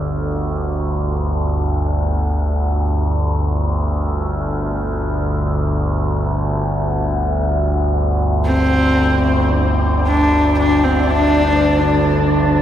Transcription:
0.00 12.62 G1 medium
0.00 12.62 D2 medium
8.46 9.47 C4 medium
8.46 12.62 D4 medium
8.46 12.62 D5 medium
10.07 10.55 D4 medium
10.59 10.86 D4 medium
10.84 11.12 C4 medium
11.10 12.15 D4 loud

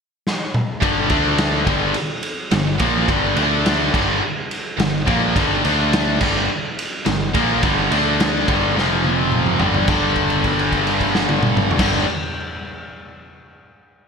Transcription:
0.27 snare medium
0.54 mid tom medium
0.82 1.08 G1 medium
0.82 1.09 G2 medium
0.82 1.08 D3 loud
0.82 1.10 G3 loud
0.82 kick loud
0.82 ride loud
1.09 1.63 D2 medium
1.09 1.65 D3 medium
1.09 1.66 A3 loud
1.09 1.66 D4 loud
1.09 kick loud
1.09 ride medium
1.38 snare loud
1.38 ride loud
1.66 1.93 G1 loud
1.66 1.94 G2 loud
1.66 1.94 D3 loud
1.66 1.94 G3 loud
1.66 kick loud
1.66 ride medium
1.94 ride loud
2.23 ride medium
2.51 2.78 G1 medium
2.51 2.75 G2 medium
2.51 2.75 D3 medium
2.51 snare loud
2.51 ride loud
2.79 3.07 A#1 medium
2.79 3.08 A#2 medium
2.79 3.08 F3 medium
2.79 3.08 A#3 medium
2.79 kick loud
2.79 ride medium
3.08 3.35 G1 medium
3.08 3.36 G2 medium
3.08 3.35 D3 loud
3.08 3.36 G3 loud
3.08 kick loud
3.08 ride loud
3.36 3.90 D2 loud
3.36 3.93 D3 medium
3.36 3.93 A3 medium
3.36 3.93 D4 loud
3.36 ride medium
3.66 snare loud
3.66 ride loud
3.94 4.20 G1 medium
3.94 4.21 G2 loud
3.94 4.21 D3 medium
3.94 4.22 G3 loud
3.94 kick loud
3.94 crash medium
4.51 ride medium
4.78 5.05 G1 medium
4.78 5.02 G2 medium
4.78 5.02 D3 medium
4.78 snare loud
4.78 ride medium
5.06 5.34 A#1 medium
5.06 5.34 A#2 medium
5.06 5.35 F3 medium
5.06 5.35 A#3 medium
5.06 kick loud
5.06 ride medium
5.35 5.62 G1 medium
5.35 5.63 G2 medium
5.35 5.63 D3 loud
5.35 5.63 G3 loud
5.35 kick loud
5.35 ride medium
5.64 6.17 D2 loud
5.64 6.20 D3 medium
5.64 6.20 A3 loud
5.64 6.21 D4 loud
5.64 ride medium
5.93 snare loud
5.93 ride loud
6.21 6.48 G1 medium
6.21 6.48 G2 medium
6.21 6.49 D3 loud
6.21 6.49 G3 loud
6.21 kick loud
6.21 crash loud
6.79 ride medium
7.06 7.33 G1 medium
7.06 7.28 G2 medium
7.06 7.29 D3 medium
7.06 snare loud
7.06 ride medium
7.34 7.61 A#1 medium
7.34 7.61 A#2 medium
7.34 7.62 F3 medium
7.34 7.62 A#3 medium
7.34 kick loud
7.34 ride medium
7.63 7.89 G1 medium
7.63 7.90 G2 loud
7.63 7.89 D3 loud
7.63 7.90 G3 loud
7.63 kick loud
7.63 ride loud
7.91 8.43 D2 medium
7.91 8.46 D3 medium
7.91 8.46 A3 medium
7.91 8.47 D4 medium
7.91 ride medium
8.20 snare loud
8.20 ride loud
8.47 8.74 G1 medium
8.47 8.75 G2 loud
8.47 8.75 D3 loud
8.47 8.75 G3 loud
8.47 kick loud
8.47 ride medium
8.75 9.56 F1 medium
8.75 9.59 F2 medium
8.75 9.60 C3 medium
8.75 9.60 F3 medium
8.75 snare medium
9.04 high tom medium
9.32 mid tom medium
9.46 mid tom medium
9.60 9.86 G1 medium
9.60 9.85 G2 medium
9.60 9.87 D3 medium
9.60 9.88 G3 medium
9.60 floor tom loud
9.74 floor tom medium
9.86 11.68 G1 medium
9.86 11.77 G2 loud
9.86 11.79 D3 medium
9.86 kick loud
9.86 crash medium
9.90 11.81 G3 loud
10.16 kick medium
10.16 crash soft
10.30 crash soft
10.44 kick medium
10.44 crash soft
10.59 crash soft
10.72 kick medium
10.72 crash medium
10.87 crash medium
11.01 kick medium
11.01 crash medium
11.15 snare medium
11.29 high tom loud
11.43 mid tom loud
11.57 mid tom loud
11.71 floor tom loud
11.77 12.03 G1 medium
11.77 12.04 G2 medium
11.77 12.05 D3 medium
11.77 kick loud
11.77 snare loud
11.77 crash loud
11.81 12.06 G3 loud

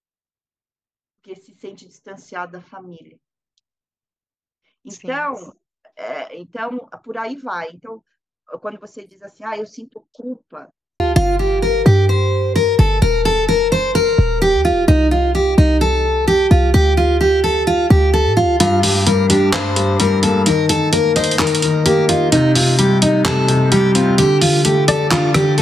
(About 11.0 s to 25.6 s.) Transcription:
11.00 11.15 D2 loud
11.00 11.11 F4 medium
11.16 11.83 G1 loud
11.16 11.35 F4 loud
11.39 11.58 G4 medium
11.62 11.81 A#4 medium
11.86 12.75 G2 loud
11.86 12.04 G4 medium
12.09 12.53 C5 medium
12.55 12.74 A#4 medium
12.79 13.01 G1 loud
12.79 12.97 A4 medium
13.02 13.86 D#1 loud
13.02 13.21 A#4 medium
13.25 13.44 A4 loud
13.48 13.67 A#4 medium
13.72 13.90 C5 medium
13.84 14.03 G1 medium
13.95 14.39 A#4 medium
14.01 14.17 D#1 loud
14.18 14.55 D#1 loud
14.42 14.60 G4 medium
14.54 14.72 D#2 loud
14.65 14.83 F4 medium
14.71 14.87 D#1 loud
14.88 15.55 C2 loud
14.88 15.07 D#4 loud
15.11 15.30 F4 medium
15.35 15.53 G4 medium
15.58 16.47 C2 loud
15.58 15.76 D#4 medium
15.81 16.25 A4 medium
16.28 16.46 G4 medium
16.51 16.73 C2 loud
16.51 16.69 F4 medium
16.74 17.86 D2 loud
16.74 16.92 G4 loud
16.97 17.16 F4 medium
17.21 17.39 G4 medium
17.44 17.62 A4 medium
17.67 17.86 F4 loud
17.90 18.27 D2 loud
17.90 18.09 G4 medium
18.14 18.32 A4 medium
18.26 18.44 A2 loud
18.37 18.55 F4 medium
18.43 18.59 D2 loud
18.60 18.82 G2 medium
18.60 18.79 F4 loud
18.60 closed hi-hat medium
18.83 19.51 G2 medium
18.83 19.02 G4 medium
18.83 open hi-hat medium
19.07 19.98 G3 medium
19.07 19.25 A#4 medium
19.07 closed hi-hat medium
19.30 20.46 D4 loud
19.30 19.49 G4 medium
19.30 closed hi-hat medium
19.53 19.75 G2 medium
19.53 19.97 C5 medium
19.53 clap loud
19.53 closed hi-hat medium
19.76 20.46 G2 medium
19.76 closed hi-hat medium
20.00 20.46 G3 medium
20.00 20.18 A#4 medium
20.00 closed hi-hat medium
20.23 20.46 A#3 medium
20.23 20.42 A4 medium
20.23 closed hi-hat medium
20.46 20.68 D#3 medium
20.46 20.65 A#4 medium
20.46 closed hi-hat medium
20.69 21.38 D#3 medium
20.69 20.88 A4 medium
20.69 closed hi-hat medium
20.93 21.84 A#3 medium
20.93 21.11 A#4 medium
20.93 closed hi-hat medium
21.16 21.34 C5 medium
21.16 22.32 D#5 loud
21.16 closed hi-hat soft
21.24 closed hi-hat medium
21.31 closed hi-hat medium
21.39 21.61 D#3 medium
21.39 21.83 A#4 medium
21.39 clap loud
21.39 closed hi-hat medium
21.47 closed hi-hat medium
21.55 closed hi-hat medium
21.62 22.32 D#3 medium
21.62 closed hi-hat medium
21.86 22.32 A#3 loud
21.86 22.04 G4 medium
21.86 closed hi-hat medium
22.09 22.32 D#4 medium
22.09 22.27 F4 medium
22.09 closed hi-hat medium
22.32 22.54 C3 medium
22.32 22.51 D#4 loud
22.32 closed hi-hat medium
22.55 23.24 C3 medium
22.55 22.74 F4 medium
22.55 open hi-hat medium
22.79 23.70 G3 medium
22.79 22.97 G4 medium
22.79 closed hi-hat medium
23.02 24.18 D#4 loud
23.02 23.21 D#4 medium
23.02 closed hi-hat medium
23.25 23.47 C3 medium
23.25 23.69 A4 medium
23.25 clap loud
23.25 closed hi-hat medium
23.48 24.18 C3 medium
23.48 closed hi-hat medium
23.72 24.18 G3 medium
23.72 23.90 G4 medium
23.72 closed hi-hat medium
23.95 24.18 C4 medium
23.95 24.14 F4 medium
23.95 closed hi-hat medium
24.18 24.40 D3 medium
24.18 24.37 G4 loud
24.18 closed hi-hat medium
24.41 25.10 D3 medium
24.41 24.60 F4 medium
24.41 open hi-hat medium
24.65 25.56 A3 medium
24.65 24.83 G4 medium
24.65 closed hi-hat medium
24.88 25.07 A4 medium
24.88 25.62 D5 loud
24.88 closed hi-hat medium
25.11 25.33 D3 medium
25.11 25.30 F4 loud
25.11 clap loud
25.11 closed hi-hat medium
25.34 25.62 D3 medium
25.34 25.53 G4 medium
25.34 cross-stick loud
25.34 closed hi-hat medium
25.58 25.62 A3 medium
25.58 25.62 A4 medium
25.58 closed hi-hat soft

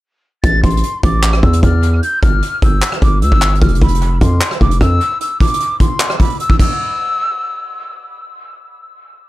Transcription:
0.44 0.63 A1 loud
0.44 0.61 A6 medium
0.44 kick loud
0.44 closed hi-hat medium
0.63 0.83 A1 loud
0.63 1.01 C6 medium
0.63 kick loud
0.63 closed hi-hat medium
0.70 closed hi-hat medium
0.77 closed hi-hat medium
0.83 closed hi-hat medium
1.03 1.41 A1 loud
1.03 1.41 D6 medium
1.03 kick loud
1.03 closed hi-hat loud
1.23 clap loud
1.23 closed hi-hat medium
1.33 cross-stick medium
1.43 1.62 E2 loud
1.43 1.60 E6 medium
1.43 kick medium
1.43 closed hi-hat soft
1.53 closed hi-hat medium
1.63 2.01 E2 loud
1.63 2.00 F6 medium
1.63 kick loud
1.63 closed hi-hat medium
1.83 closed hi-hat medium
2.02 2.20 G6 loud
2.02 closed hi-hat medium
2.22 2.42 G1 loud
2.22 2.60 F6 medium
2.22 kick loud
2.22 closed hi-hat medium
2.42 closed hi-hat medium
2.62 2.81 G1 loud
2.62 3.00 E6 medium
2.62 kick loud
2.62 closed hi-hat medium
2.82 clap loud
2.82 closed hi-hat medium
2.92 cross-stick medium
3.02 3.23 G1 loud
3.02 3.19 D6 medium
3.02 kick medium
3.02 closed hi-hat medium
3.22 3.31 D2 loud
3.22 3.59 E6 loud
3.22 closed hi-hat medium
3.32 3.60 G1 loud
3.32 kick medium
3.42 clap medium
3.42 closed hi-hat soft
3.48 closed hi-hat medium
3.55 closed hi-hat medium
3.61 3.81 F1 loud
3.61 3.79 F6 medium
3.61 kick loud
3.61 closed hi-hat medium
3.68 closed hi-hat medium
3.75 closed hi-hat medium
3.81 4.20 F1 loud
3.81 4.19 B5 medium
3.81 kick loud
3.81 closed hi-hat medium
3.88 closed hi-hat medium
3.95 closed hi-hat medium
4.01 closed hi-hat medium
4.21 4.40 F2 loud
4.21 4.59 C6 medium
4.21 kick loud
4.21 closed hi-hat medium
4.41 clap loud
4.41 closed hi-hat medium
4.51 cross-stick loud
4.61 4.80 F1 loud
4.61 4.78 D6 medium
4.61 kick medium
4.61 closed hi-hat soft
4.71 closed hi-hat medium
4.81 5.00 F2 loud
4.81 5.18 E6 medium
4.81 kick medium
4.81 cross-stick medium
4.81 closed hi-hat medium
5.01 closed hi-hat medium
5.21 5.38 E6 medium
5.21 closed hi-hat medium
5.40 5.78 D6 medium
5.40 kick loud
5.40 closed hi-hat soft
5.40 open hi-hat medium
5.47 closed hi-hat medium
5.54 closed hi-hat medium
5.60 closed hi-hat medium
5.80 6.17 C6 medium
5.80 kick loud
5.80 closed hi-hat medium
6.00 clap loud
6.00 closed hi-hat medium
6.10 cross-stick medium
6.20 6.37 B5 medium
6.20 kick medium
6.20 closed hi-hat medium
6.25 closed hi-hat medium
6.30 closed hi-hat medium
6.35 closed hi-hat soft
6.40 6.58 E6 medium
6.40 closed hi-hat medium
6.50 kick medium
6.59 7.95 E6 medium
6.59 kick loud
6.59 crash medium

